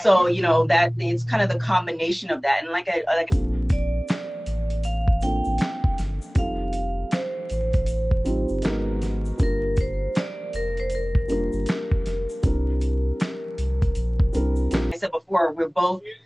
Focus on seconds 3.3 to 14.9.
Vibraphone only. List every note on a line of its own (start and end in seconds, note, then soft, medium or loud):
3.72 4.81 D5 medium
4.85 5.20 F5 medium
5.23 5.95 G5 loud
6.38 7.15 F5 loud
7.14 8.61 C5 medium
9.43 9.81 A#4 medium
9.81 10.18 C5 medium
10.18 10.52 D5 loud
10.56 10.79 A#4 medium
10.80 10.93 C5 medium
10.95 14.69 A#4 medium